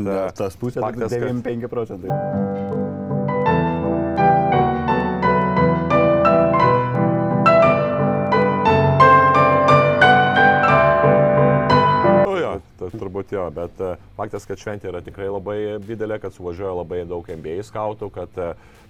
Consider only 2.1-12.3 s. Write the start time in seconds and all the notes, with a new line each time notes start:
Already playing: G2 D3 G3 B3 F#5 G5
2.33 G2
2.71 D3 G3 B3
3.09 D3 G3 B3
3.28 B4 B5
3.46 E2 A4 A5
3.82 E3 G3 B3
4.18 E3 G3 B3 G4 G5
4.52 D#2 F#4 F#5
4.88 F#3 A3 B3 A4 A5
5.22 F#3 A3 B3 B4 B5
5.56 E2 B4 B5
5.90 E3 G3 B3 D5 D6
6.25 E3 G3 B3 E5 E6
6.53 C6
6.60 B2 B4 B5
6.94 E3 G3 B3
7.30 E3 G3 B3
7.46 E5 E6
7.62 G1 D5 D6
7.98 D3 G3 B3
8.32 D3 G3 B3 B4 B5
8.65 F#1 A4 A5
9.00 D3 A3 C4 C5 C6
9.35 D3 A3 C4 D5 D6
9.68 G1 D5 D6
10.02 D3 G3 B3 F#5 F#6
10.36 D3 G3 B3 G5 G6
10.63 E6
10.68 D2 D5 D6
11.03 D3 G3 B3
11.36 D3 G3 B3
11.70 G1 B4 B5
12.03 F3 G3 D4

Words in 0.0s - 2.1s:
Ne, tas pusė faktas 95 procentai.